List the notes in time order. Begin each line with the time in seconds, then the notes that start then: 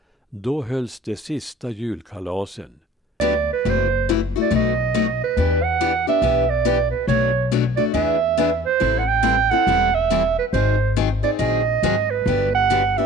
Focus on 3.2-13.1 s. Already playing: D2 D5
3.21 D3 F#3 B3 D4 G4
3.53 B4
3.65 F#1 C3 E3 A3 E4 F#4
3.70 C5
4.09 C3 E3 A3 E4 F#4
4.36 A3 E4 F#4
4.41 D5
4.51 B1 B2 F#3 A3 D#4 F#4
4.56 D#5
4.94 B2 F#3 A3 D#4 F#4
5.24 B4
5.37 E2 E3 B3 D4 G4
5.64 F#5
5.81 E3 B3 D4 G4
6.07 B3 D4 G4 E5
6.22 B1 E3 B3 D4 G4
6.50 D5
6.65 E3 B3 D4 G4
6.91 B4
7.07 B1 B2 F#3 A3 D4 F#4 C#5
7.52 B2 F#3 A3 D4 F#4
7.77 A3 D4 F#4 D5
7.94 E2 E3 B3 D4 G#4 E5
8.37 E3 B3 D4 G#4
8.66 C5
8.80 A1 E3 G3 C4 E4 A4
8.99 F#5
9.08 G5
9.23 E3 G3 C4 E4 A4
9.51 C4 E4 A4 F#5
9.67 E1 E3 G3 C4 E4 A4
9.95 E5
10.10 E3 G3 C4 E4 A4
10.39 B4
10.53 G#1 D#3 F#3 C4 D#4 G#4 C5
10.96 D#3 F#3 C4 D#4 G#4
11.23 C4 D#4 G#4 D5
11.39 A#1 D#3 F#3 C4 D#4 G#4 D#5
11.83 G#1 D#3 F#3 C4 D#4 G#4
12.11 B4
12.26 G1 D3 F#3 B3 D4 G4
12.55 F#5
12.70 D3 F#3 B3 D4 G4
12.98 B3 D4 G4 E5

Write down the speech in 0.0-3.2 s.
Då hölls de sista julkalasen.